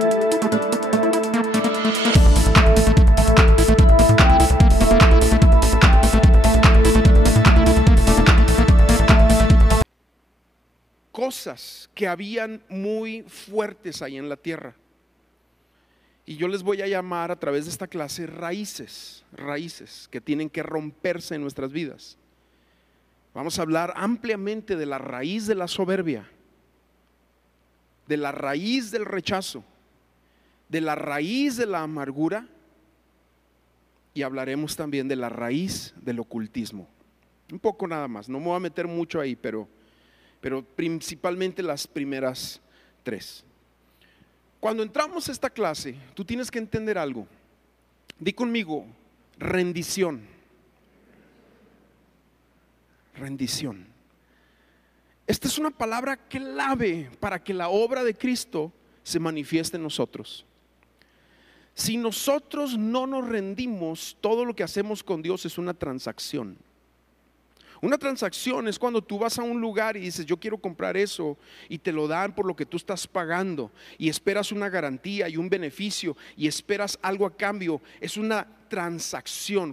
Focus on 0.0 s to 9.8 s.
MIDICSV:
0, 0, Header, 1, 10, 480
1, 0, Start_track
1, 0, Tempo, 408163
1, 612, Time_signature, 4, 2, 24, 8
1, 11553, End_track
2, 0, Start_track
2, 0, Title_t, "Analog synth pad"
2, 0, Program_c, 0, 89
2, 0, Note_on_c, 0, 69, 71
2, 0, Note_on_c, 0, 76, 91
2, 0, Note_on_c, 0, 81, 84
2, 11553, Note_off_c, 0, 69, 0
2, 11553, Note_off_c, 0, 76, 0
2, 11553, Note_off_c, 0, 81, 0
2, 11553, End_track
3, 0, Start_track
3, 0, Title_t, "Ambient pad"
3, 0, Program_c, 1, 92
3, 0, Note_on_c, 1, 57, 74
3, 0, Note_on_c, 1, 64, 75
3, 2518, Note_off_c, 1, 57, 0
3, 2518, Note_off_c, 1, 64, 0
3, 2532, Note_on_c, 1, 57, 74
3, 2532, Note_on_c, 1, 64, 75
3, 10212, Note_on_c, 1, 69, 73
3, 10236, Note_off_c, 1, 64, 0
3, 11553, Note_off_c, 1, 57, 0
3, 11553, Note_off_c, 1, 69, 0
3, 11553, End_track
4, 0, Start_track
4, 0, Title_t, "Oud"
4, 0, Program_c, 2, 24
4, 612, Note_on_c, 2, 62, 96
4, 875, Note_off_c, 2, 62, 0
4, 1092, Note_on_c, 2, 57, 92
4, 1290, Note_off_c, 2, 57, 0
4, 1812, Note_on_c, 2, 62, 95
4, 2010, Note_off_c, 2, 62, 0
4, 2532, Note_on_c, 2, 62, 98
4, 2795, Note_off_c, 2, 62, 0
4, 3012, Note_on_c, 2, 57, 97
4, 3209, Note_off_c, 2, 57, 0
4, 3732, Note_on_c, 2, 57, 96
4, 3930, Note_off_c, 2, 57, 0
4, 4452, Note_on_c, 2, 64, 99
4, 4716, Note_off_c, 2, 64, 0
4, 4932, Note_on_c, 2, 60, 96
4, 5130, Note_off_c, 2, 60, 0
4, 5652, Note_on_c, 2, 57, 96
4, 5849, Note_off_c, 2, 57, 0
4, 6372, Note_on_c, 2, 64, 95
4, 6635, Note_off_c, 2, 64, 0
4, 6851, Note_on_c, 2, 60, 92
4, 7049, Note_off_c, 2, 60, 0
4, 7571, Note_on_c, 2, 57, 94
4, 7769, Note_off_c, 2, 57, 0
4, 8291, Note_on_c, 2, 62, 98
4, 8555, Note_off_c, 2, 62, 0
4, 8772, Note_on_c, 2, 57, 94
4, 8970, Note_off_c, 2, 57, 0
4, 9492, Note_on_c, 2, 62, 93
4, 9689, Note_off_c, 2, 62, 0
4, 10212, Note_on_c, 2, 62, 96
4, 10475, Note_off_c, 2, 62, 0
4, 10692, Note_on_c, 2, 57, 92
4, 10890, Note_off_c, 2, 57, 0
4, 11412, Note_on_c, 2, 57, 97
4, 11553, Note_off_c, 2, 57, 0
4, 11553, End_track
5, 0, Start_track
5, 0, Title_t, "Acid bass"
5, 0, Program_c, 3, 38
5, 372, Note_on_c, 3, 64, 78
5, 431, Note_off_c, 3, 64, 0
5, 492, Note_on_c, 3, 57, 104
5, 551, Note_off_c, 3, 57, 0
5, 612, Note_on_c, 3, 57, 85
5, 671, Note_off_c, 3, 57, 0
5, 852, Note_on_c, 3, 58, 77
5, 888, Note_off_c, 3, 58, 0
5, 1092, Note_on_c, 3, 57, 82
5, 1128, Note_off_c, 3, 57, 0
5, 1212, Note_on_c, 3, 64, 75
5, 1301, Note_off_c, 3, 64, 0
5, 1332, Note_on_c, 3, 64, 79
5, 1391, Note_off_c, 3, 64, 0
5, 1571, Note_on_c, 3, 58, 101
5, 1660, Note_off_c, 3, 58, 0
5, 1812, Note_on_c, 3, 57, 102
5, 1871, Note_off_c, 3, 57, 0
5, 1932, Note_on_c, 3, 58, 100
5, 1967, Note_off_c, 3, 58, 0
5, 2172, Note_on_c, 3, 57, 75
5, 2231, Note_off_c, 3, 57, 0
5, 2412, Note_on_c, 3, 58, 76
5, 2471, Note_off_c, 3, 58, 0
5, 2532, Note_on_c, 3, 57, 84
5, 2567, Note_off_c, 3, 57, 0
5, 3012, Note_on_c, 3, 57, 85
5, 3071, Note_off_c, 3, 57, 0
5, 3252, Note_on_c, 3, 57, 105
5, 3287, Note_off_c, 3, 57, 0
5, 3372, Note_on_c, 3, 57, 105
5, 3431, Note_off_c, 3, 57, 0
5, 3492, Note_on_c, 3, 57, 85
5, 3551, Note_off_c, 3, 57, 0
5, 4211, Note_on_c, 3, 64, 79
5, 4271, Note_off_c, 3, 64, 0
5, 4331, Note_on_c, 3, 57, 106
5, 4391, Note_off_c, 3, 57, 0
5, 4451, Note_on_c, 3, 57, 83
5, 4511, Note_off_c, 3, 57, 0
5, 4691, Note_on_c, 3, 58, 76
5, 4727, Note_off_c, 3, 58, 0
5, 4931, Note_on_c, 3, 57, 85
5, 4967, Note_off_c, 3, 57, 0
5, 5051, Note_on_c, 3, 64, 76
5, 5140, Note_off_c, 3, 64, 0
5, 5171, Note_on_c, 3, 64, 79
5, 5231, Note_off_c, 3, 64, 0
5, 5411, Note_on_c, 3, 58, 100
5, 5500, Note_off_c, 3, 58, 0
5, 5651, Note_on_c, 3, 58, 79
5, 5687, Note_off_c, 3, 58, 0
5, 5771, Note_on_c, 3, 58, 102
5, 5860, Note_off_c, 3, 58, 0
5, 6012, Note_on_c, 3, 64, 77
5, 6101, Note_off_c, 3, 64, 0
5, 6251, Note_on_c, 3, 57, 103
5, 6311, Note_off_c, 3, 57, 0
5, 6371, Note_on_c, 3, 57, 85
5, 6407, Note_off_c, 3, 57, 0
5, 6852, Note_on_c, 3, 57, 87
5, 6911, Note_off_c, 3, 57, 0
5, 7092, Note_on_c, 3, 57, 107
5, 7127, Note_off_c, 3, 57, 0
5, 7212, Note_on_c, 3, 57, 107
5, 7271, Note_off_c, 3, 57, 0
5, 7332, Note_on_c, 3, 57, 83
5, 7391, Note_off_c, 3, 57, 0
5, 8052, Note_on_c, 3, 64, 77
5, 8111, Note_off_c, 3, 64, 0
5, 8172, Note_on_c, 3, 57, 107
5, 8231, Note_off_c, 3, 57, 0
5, 8292, Note_on_c, 3, 57, 85
5, 8351, Note_off_c, 3, 57, 0
5, 8532, Note_on_c, 3, 58, 81
5, 8568, Note_off_c, 3, 58, 0
5, 8772, Note_on_c, 3, 57, 86
5, 8807, Note_off_c, 3, 57, 0
5, 8892, Note_on_c, 3, 64, 76
5, 8981, Note_off_c, 3, 64, 0
5, 9012, Note_on_c, 3, 64, 79
5, 9071, Note_off_c, 3, 64, 0
5, 9252, Note_on_c, 3, 58, 102
5, 9341, Note_off_c, 3, 58, 0
5, 9492, Note_on_c, 3, 57, 102
5, 9551, Note_off_c, 3, 57, 0
5, 9612, Note_on_c, 3, 58, 103
5, 9648, Note_off_c, 3, 58, 0
5, 9852, Note_on_c, 3, 57, 75
5, 9911, Note_off_c, 3, 57, 0
5, 10092, Note_on_c, 3, 58, 78
5, 10151, Note_off_c, 3, 58, 0
5, 10212, Note_on_c, 3, 57, 83
5, 10248, Note_off_c, 3, 57, 0
5, 10452, Note_on_c, 3, 58, 103
5, 10540, Note_off_c, 3, 58, 0
5, 10692, Note_on_c, 3, 57, 85
5, 10751, Note_off_c, 3, 57, 0
5, 10932, Note_on_c, 3, 57, 101
5, 10967, Note_off_c, 3, 57, 0
5, 11052, Note_on_c, 3, 57, 107
5, 11111, Note_off_c, 3, 57, 0
5, 11172, Note_on_c, 3, 57, 84
5, 11231, Note_off_c, 3, 57, 0
5, 11553, End_track
6, 0, Start_track
6, 0, Title_t, "Wobble bass"
6, 0, Program_c, 4, 39
6, 12, Note_on_c, 4, 52, 91
6, 108, Note_off_c, 4, 52, 0
6, 132, Note_on_c, 4, 55, 91
6, 289, Note_off_c, 4, 55, 0
6, 492, Note_on_c, 4, 55, 89
6, 569, Note_off_c, 4, 55, 0
6, 612, Note_on_c, 4, 55, 81
6, 689, Note_off_c, 4, 55, 0
6, 972, Note_on_c, 4, 60, 97
6, 1332, Note_off_c, 4, 60, 0
6, 11553, End_track
7, 0, Start_track
7, 0, Title_t, "Analog synth bass"
7, 0, Program_c, 5, 38
7, 2652, Note_on_c, 5, 33, 89
7, 2724, Note_off_c, 5, 33, 0
7, 2772, Note_on_c, 5, 33, 100
7, 2844, Note_off_c, 5, 33, 0
7, 2892, Note_on_c, 5, 33, 94
7, 2964, Note_off_c, 5, 33, 0
7, 3132, Note_on_c, 5, 33, 88
7, 3204, Note_off_c, 5, 33, 0
7, 3252, Note_on_c, 5, 33, 98
7, 3323, Note_off_c, 5, 33, 0
7, 3372, Note_on_c, 5, 33, 92
7, 3443, Note_off_c, 5, 33, 0
7, 3612, Note_on_c, 5, 33, 87
7, 3683, Note_off_c, 5, 33, 0
7, 3732, Note_on_c, 5, 33, 102
7, 3803, Note_off_c, 5, 33, 0
7, 3852, Note_on_c, 5, 34, 92
7, 3923, Note_off_c, 5, 34, 0
7, 4092, Note_on_c, 5, 33, 87
7, 4164, Note_off_c, 5, 33, 0
7, 4211, Note_on_c, 5, 33, 96
7, 4283, Note_off_c, 5, 33, 0
7, 4332, Note_on_c, 5, 33, 93
7, 4403, Note_off_c, 5, 33, 0
7, 4571, Note_on_c, 5, 33, 89
7, 4643, Note_off_c, 5, 33, 0
7, 4692, Note_on_c, 5, 33, 104
7, 4763, Note_off_c, 5, 33, 0
7, 4812, Note_on_c, 5, 45, 95
7, 4883, Note_off_c, 5, 45, 0
7, 5052, Note_on_c, 5, 36, 86
7, 5123, Note_off_c, 5, 36, 0
7, 5172, Note_on_c, 5, 36, 99
7, 5244, Note_off_c, 5, 36, 0
7, 5292, Note_on_c, 5, 36, 95
7, 5364, Note_off_c, 5, 36, 0
7, 5532, Note_on_c, 5, 28, 85
7, 5603, Note_off_c, 5, 28, 0
7, 5652, Note_on_c, 5, 28, 99
7, 5724, Note_off_c, 5, 28, 0
7, 5772, Note_on_c, 5, 28, 93
7, 5844, Note_off_c, 5, 28, 0
7, 6012, Note_on_c, 5, 34, 88
7, 6084, Note_off_c, 5, 34, 0
7, 6132, Note_on_c, 5, 34, 98
7, 6204, Note_off_c, 5, 34, 0
7, 6252, Note_on_c, 5, 34, 92
7, 6324, Note_off_c, 5, 34, 0
7, 6492, Note_on_c, 5, 33, 84
7, 6564, Note_off_c, 5, 33, 0
7, 6612, Note_on_c, 5, 33, 102
7, 6684, Note_off_c, 5, 33, 0
7, 6732, Note_on_c, 5, 33, 93
7, 6804, Note_off_c, 5, 33, 0
7, 6972, Note_on_c, 5, 33, 88
7, 7043, Note_off_c, 5, 33, 0
7, 7092, Note_on_c, 5, 33, 101
7, 7163, Note_off_c, 5, 33, 0
7, 7212, Note_on_c, 5, 33, 93
7, 7283, Note_off_c, 5, 33, 0
7, 7452, Note_on_c, 5, 33, 85
7, 7523, Note_off_c, 5, 33, 0
7, 7572, Note_on_c, 5, 33, 103
7, 7644, Note_off_c, 5, 33, 0
7, 7692, Note_on_c, 5, 34, 94
7, 7763, Note_off_c, 5, 34, 0
7, 7932, Note_on_c, 5, 33, 87
7, 8004, Note_off_c, 5, 33, 0
7, 8052, Note_on_c, 5, 33, 99
7, 8123, Note_off_c, 5, 33, 0
7, 8172, Note_on_c, 5, 33, 93
7, 8244, Note_off_c, 5, 33, 0
7, 8411, Note_on_c, 5, 33, 84
7, 8483, Note_off_c, 5, 33, 0
7, 8532, Note_on_c, 5, 33, 101
7, 8604, Note_off_c, 5, 33, 0
7, 8652, Note_on_c, 5, 45, 94
7, 8724, Note_off_c, 5, 45, 0
7, 8892, Note_on_c, 5, 36, 86
7, 8964, Note_off_c, 5, 36, 0
7, 9012, Note_on_c, 5, 36, 97
7, 9084, Note_off_c, 5, 36, 0
7, 9132, Note_on_c, 5, 36, 96
7, 9204, Note_off_c, 5, 36, 0
7, 9372, Note_on_c, 5, 28, 87
7, 9444, Note_off_c, 5, 28, 0
7, 9492, Note_on_c, 5, 28, 97
7, 9564, Note_off_c, 5, 28, 0
7, 9613, Note_on_c, 5, 28, 95
7, 9684, Note_off_c, 5, 28, 0
7, 9852, Note_on_c, 5, 34, 87
7, 9924, Note_off_c, 5, 34, 0
7, 9972, Note_on_c, 5, 34, 99
7, 10044, Note_off_c, 5, 34, 0
7, 10093, Note_on_c, 5, 34, 91
7, 10164, Note_off_c, 5, 34, 0
7, 10333, Note_on_c, 5, 33, 89
7, 10404, Note_off_c, 5, 33, 0
7, 10453, Note_on_c, 5, 33, 103
7, 10524, Note_off_c, 5, 33, 0
7, 10573, Note_on_c, 5, 33, 97
7, 10644, Note_off_c, 5, 33, 0
7, 10813, Note_on_c, 5, 33, 87
7, 10884, Note_off_c, 5, 33, 0
7, 10933, Note_on_c, 5, 33, 101
7, 11004, Note_off_c, 5, 33, 0
7, 11053, Note_on_c, 5, 33, 92
7, 11124, Note_off_c, 5, 33, 0
7, 11292, Note_on_c, 5, 33, 85
7, 11364, Note_off_c, 5, 33, 0
7, 11412, Note_on_c, 5, 33, 101
7, 11484, Note_off_c, 5, 33, 0
7, 11553, End_track
8, 0, Start_track
8, 0, Title_t, "Impact"
8, 0, Program_c, 6, 103
8, 2532, Note_on_c, 6, 60, 75
8, 4452, Note_off_c, 6, 60, 0
8, 11553, End_track
9, 0, Start_track
9, 0, Title_t, "Reverse cymbal"
9, 0, Program_c, 7, 119
9, 1572, Note_on_c, 7, 60, 76
9, 2532, Note_off_c, 7, 60, 0
9, 11553, End_track
10, 0, Start_track
10, 0, Title_t, "Drums"
10, 12, Note_on_c, 9, 42, 48
10, 129, Note_off_c, 9, 42, 0
10, 132, Note_on_c, 9, 42, 49
10, 249, Note_off_c, 9, 42, 0
10, 252, Note_on_c, 9, 42, 24
10, 369, Note_off_c, 9, 42, 0
10, 372, Note_on_c, 9, 42, 89
10, 489, Note_off_c, 9, 42, 0
10, 492, Note_on_c, 9, 42, 49
10, 609, Note_off_c, 9, 42, 0
10, 612, Note_on_c, 9, 42, 50
10, 729, Note_off_c, 9, 42, 0
10, 732, Note_on_c, 9, 42, 25
10, 849, Note_off_c, 9, 42, 0
10, 852, Note_on_c, 9, 42, 85
10, 969, Note_off_c, 9, 42, 0
10, 972, Note_on_c, 9, 42, 47
10, 1089, Note_off_c, 9, 42, 0
10, 1092, Note_on_c, 9, 42, 50
10, 1209, Note_off_c, 9, 42, 0
10, 1212, Note_on_c, 9, 42, 24
10, 1329, Note_off_c, 9, 42, 0
10, 1332, Note_on_c, 9, 42, 85
10, 1449, Note_off_c, 9, 42, 0
10, 1452, Note_on_c, 9, 42, 47
10, 1569, Note_off_c, 9, 42, 0
10, 1572, Note_on_c, 9, 42, 50
10, 1689, Note_off_c, 9, 42, 0
10, 1692, Note_on_c, 9, 42, 25
10, 1809, Note_off_c, 9, 42, 0
10, 1812, Note_on_c, 9, 42, 85
10, 1929, Note_off_c, 9, 42, 0
10, 1932, Note_on_c, 9, 42, 48
10, 2049, Note_off_c, 9, 42, 0
10, 2052, Note_on_c, 9, 42, 47
10, 2169, Note_off_c, 9, 42, 0
10, 2172, Note_on_c, 9, 42, 24
10, 2290, Note_off_c, 9, 42, 0
10, 2292, Note_on_c, 9, 42, 86
10, 2410, Note_off_c, 9, 42, 0
10, 2412, Note_on_c, 9, 42, 48
10, 2530, Note_off_c, 9, 42, 0
10, 2532, Note_on_c, 9, 36, 124
10, 2532, Note_on_c, 9, 42, 58
10, 2532, Note_on_c, 9, 49, 108
10, 2650, Note_off_c, 9, 36, 0
10, 2650, Note_off_c, 9, 42, 0
10, 2650, Note_off_c, 9, 49, 0
10, 2652, Note_on_c, 9, 42, 28
10, 2770, Note_off_c, 9, 42, 0
10, 2772, Note_on_c, 9, 46, 110
10, 2890, Note_off_c, 9, 46, 0
10, 2892, Note_on_c, 9, 42, 55
10, 3010, Note_off_c, 9, 42, 0
10, 3012, Note_on_c, 9, 36, 114
10, 3012, Note_on_c, 9, 39, 127
10, 3012, Note_on_c, 9, 42, 56
10, 3130, Note_off_c, 9, 36, 0
10, 3130, Note_off_c, 9, 39, 0
10, 3130, Note_off_c, 9, 42, 0
10, 3132, Note_on_c, 9, 42, 28
10, 3249, Note_off_c, 9, 42, 0
10, 3252, Note_on_c, 9, 46, 108
10, 3369, Note_off_c, 9, 46, 0
10, 3372, Note_on_c, 9, 42, 55
10, 3489, Note_off_c, 9, 42, 0
10, 3492, Note_on_c, 9, 36, 122
10, 3492, Note_on_c, 9, 42, 54
10, 3609, Note_off_c, 9, 42, 0
10, 3610, Note_off_c, 9, 36, 0
10, 3612, Note_on_c, 9, 42, 29
10, 3729, Note_off_c, 9, 42, 0
10, 3732, Note_on_c, 9, 46, 104
10, 3849, Note_off_c, 9, 46, 0
10, 3852, Note_on_c, 9, 42, 55
10, 3969, Note_off_c, 9, 42, 0
10, 3972, Note_on_c, 9, 36, 122
10, 3972, Note_on_c, 9, 39, 124
10, 3972, Note_on_c, 9, 42, 56
10, 4089, Note_off_c, 9, 39, 0
10, 4089, Note_off_c, 9, 42, 0
10, 4090, Note_off_c, 9, 36, 0
10, 4092, Note_on_c, 9, 42, 28
10, 4209, Note_off_c, 9, 42, 0
10, 4211, Note_on_c, 9, 46, 110
10, 4329, Note_off_c, 9, 46, 0
10, 4332, Note_on_c, 9, 42, 55
10, 4449, Note_off_c, 9, 42, 0
10, 4452, Note_on_c, 9, 36, 126
10, 4452, Note_on_c, 9, 42, 55
10, 4569, Note_off_c, 9, 42, 0
10, 4570, Note_off_c, 9, 36, 0
10, 4572, Note_on_c, 9, 42, 28
10, 4689, Note_off_c, 9, 42, 0
10, 4691, Note_on_c, 9, 46, 110
10, 4809, Note_off_c, 9, 46, 0
10, 4812, Note_on_c, 9, 42, 54
10, 4929, Note_off_c, 9, 42, 0
10, 4932, Note_on_c, 9, 36, 121
10, 4932, Note_on_c, 9, 39, 124
10, 4932, Note_on_c, 9, 42, 54
10, 5049, Note_off_c, 9, 39, 0
10, 5049, Note_off_c, 9, 42, 0
10, 5050, Note_off_c, 9, 36, 0
10, 5052, Note_on_c, 9, 42, 27
10, 5169, Note_off_c, 9, 42, 0
10, 5172, Note_on_c, 9, 46, 116
10, 5289, Note_off_c, 9, 46, 0
10, 5292, Note_on_c, 9, 42, 53
10, 5409, Note_off_c, 9, 42, 0
10, 5412, Note_on_c, 9, 36, 125
10, 5412, Note_on_c, 9, 42, 55
10, 5529, Note_off_c, 9, 42, 0
10, 5530, Note_off_c, 9, 36, 0
10, 5532, Note_on_c, 9, 46, 65
10, 5650, Note_off_c, 9, 46, 0
10, 5652, Note_on_c, 9, 46, 108
10, 5769, Note_off_c, 9, 46, 0
10, 5772, Note_on_c, 9, 42, 53
10, 5890, Note_off_c, 9, 42, 0
10, 5892, Note_on_c, 9, 36, 126
10, 5892, Note_on_c, 9, 39, 124
10, 5892, Note_on_c, 9, 42, 52
10, 6009, Note_off_c, 9, 39, 0
10, 6009, Note_off_c, 9, 42, 0
10, 6010, Note_off_c, 9, 36, 0
10, 6012, Note_on_c, 9, 42, 27
10, 6129, Note_off_c, 9, 42, 0
10, 6132, Note_on_c, 9, 46, 115
10, 6249, Note_off_c, 9, 46, 0
10, 6372, Note_on_c, 9, 36, 127
10, 6372, Note_on_c, 9, 42, 54
10, 6489, Note_off_c, 9, 42, 0
10, 6490, Note_off_c, 9, 36, 0
10, 6492, Note_on_c, 9, 42, 27
10, 6609, Note_off_c, 9, 42, 0
10, 6612, Note_on_c, 9, 46, 111
10, 6729, Note_off_c, 9, 46, 0
10, 6732, Note_on_c, 9, 42, 52
10, 6849, Note_off_c, 9, 42, 0
10, 6851, Note_on_c, 9, 39, 120
10, 6851, Note_on_c, 9, 42, 51
10, 6852, Note_on_c, 9, 36, 121
10, 6969, Note_off_c, 9, 39, 0
10, 6969, Note_off_c, 9, 42, 0
10, 6970, Note_off_c, 9, 36, 0
10, 6972, Note_on_c, 9, 42, 26
10, 7089, Note_off_c, 9, 42, 0
10, 7091, Note_on_c, 9, 46, 114
10, 7209, Note_off_c, 9, 46, 0
10, 7211, Note_on_c, 9, 42, 52
10, 7329, Note_off_c, 9, 42, 0
10, 7332, Note_on_c, 9, 36, 127
10, 7332, Note_on_c, 9, 42, 51
10, 7449, Note_off_c, 9, 36, 0
10, 7449, Note_off_c, 9, 42, 0
10, 7452, Note_on_c, 9, 42, 26
10, 7569, Note_off_c, 9, 42, 0
10, 7572, Note_on_c, 9, 46, 112
10, 7689, Note_off_c, 9, 46, 0
10, 7692, Note_on_c, 9, 42, 50
10, 7809, Note_off_c, 9, 42, 0
10, 7812, Note_on_c, 9, 36, 127
10, 7812, Note_on_c, 9, 39, 123
10, 7812, Note_on_c, 9, 42, 51
10, 7929, Note_off_c, 9, 39, 0
10, 7929, Note_off_c, 9, 42, 0
10, 7930, Note_off_c, 9, 36, 0
10, 7932, Note_on_c, 9, 42, 27
10, 8049, Note_off_c, 9, 42, 0
10, 8052, Note_on_c, 9, 46, 113
10, 8169, Note_off_c, 9, 46, 0
10, 8172, Note_on_c, 9, 42, 50
10, 8289, Note_off_c, 9, 42, 0
10, 8292, Note_on_c, 9, 36, 123
10, 8292, Note_on_c, 9, 42, 52
10, 8409, Note_off_c, 9, 36, 0
10, 8410, Note_off_c, 9, 42, 0
10, 8412, Note_on_c, 9, 42, 26
10, 8529, Note_off_c, 9, 42, 0
10, 8532, Note_on_c, 9, 46, 109
10, 8649, Note_off_c, 9, 46, 0
10, 8652, Note_on_c, 9, 42, 51
10, 8770, Note_off_c, 9, 42, 0
10, 8772, Note_on_c, 9, 36, 124
10, 8772, Note_on_c, 9, 39, 118
10, 8772, Note_on_c, 9, 42, 50
10, 8889, Note_off_c, 9, 39, 0
10, 8889, Note_off_c, 9, 42, 0
10, 8890, Note_off_c, 9, 36, 0
10, 8892, Note_on_c, 9, 42, 25
10, 9010, Note_off_c, 9, 42, 0
10, 9012, Note_on_c, 9, 46, 110
10, 9129, Note_off_c, 9, 46, 0
10, 9132, Note_on_c, 9, 42, 50
10, 9250, Note_off_c, 9, 42, 0
10, 9252, Note_on_c, 9, 36, 126
10, 9252, Note_on_c, 9, 42, 51
10, 9370, Note_off_c, 9, 36, 0
10, 9370, Note_off_c, 9, 42, 0
10, 9372, Note_on_c, 9, 46, 65
10, 9490, Note_off_c, 9, 46, 0
10, 9492, Note_on_c, 9, 46, 109
10, 9609, Note_off_c, 9, 46, 0
10, 9612, Note_on_c, 9, 42, 51
10, 9730, Note_off_c, 9, 42, 0
10, 9732, Note_on_c, 9, 36, 126
10, 9732, Note_on_c, 9, 39, 114
10, 9732, Note_on_c, 9, 42, 50
10, 9850, Note_off_c, 9, 36, 0
10, 9850, Note_off_c, 9, 39, 0
10, 9850, Note_off_c, 9, 42, 0
10, 9852, Note_on_c, 9, 42, 26
10, 9970, Note_off_c, 9, 42, 0
10, 9972, Note_on_c, 9, 46, 112
10, 10090, Note_off_c, 9, 46, 0
10, 10092, Note_on_c, 9, 42, 51
10, 10210, Note_off_c, 9, 42, 0
10, 10212, Note_on_c, 9, 36, 125
10, 10212, Note_on_c, 9, 42, 54
10, 10330, Note_off_c, 9, 36, 0
10, 10330, Note_off_c, 9, 42, 0
10, 10332, Note_on_c, 9, 42, 26
10, 10450, Note_off_c, 9, 42, 0
10, 10452, Note_on_c, 9, 46, 107
10, 10570, Note_off_c, 9, 46, 0
10, 10572, Note_on_c, 9, 42, 52
10, 10690, Note_off_c, 9, 42, 0
10, 10692, Note_on_c, 9, 36, 121
10, 10692, Note_on_c, 9, 39, 114
10, 10692, Note_on_c, 9, 42, 53
10, 10810, Note_off_c, 9, 36, 0
10, 10810, Note_off_c, 9, 39, 0
10, 10810, Note_off_c, 9, 42, 0
10, 10812, Note_on_c, 9, 42, 26
10, 10930, Note_off_c, 9, 42, 0
10, 10932, Note_on_c, 9, 46, 107
10, 11050, Note_off_c, 9, 46, 0
10, 11052, Note_on_c, 9, 42, 51
10, 11170, Note_off_c, 9, 42, 0
10, 11172, Note_on_c, 9, 36, 120
10, 11172, Note_on_c, 9, 42, 53
10, 11290, Note_off_c, 9, 36, 0
10, 11290, Note_off_c, 9, 42, 0
10, 11292, Note_on_c, 9, 42, 26
10, 11410, Note_off_c, 9, 42, 0
10, 11412, Note_on_c, 9, 46, 106
10, 11530, Note_off_c, 9, 46, 0
10, 11553, End_track
0, 0, End_of_file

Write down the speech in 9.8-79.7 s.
cosas que habían muy fuertes ahí en la tierra. Y yo les voy a llamar a través de esta clase raíces, raíces que tienen que romperse en nuestras vidas. Vamos a hablar ampliamente de la raíz de la soberbia, de la raíz del rechazo, de la raíz de la amargura y hablaremos también de la raíz del ocultismo. Un poco nada más, no me voy a meter mucho ahí, pero, pero principalmente las primeras tres. Cuando entramos a esta clase, tú tienes que entender algo. Di conmigo, rendición rendición. Esta es una palabra clave para que la obra de Cristo se manifieste en nosotros. Si nosotros no nos rendimos, todo lo que hacemos con Dios es una transacción. Una transacción es cuando tú vas a un lugar y dices, yo quiero comprar eso y te lo dan por lo que tú estás pagando y esperas una garantía y un beneficio y esperas algo a cambio. Es una transacción.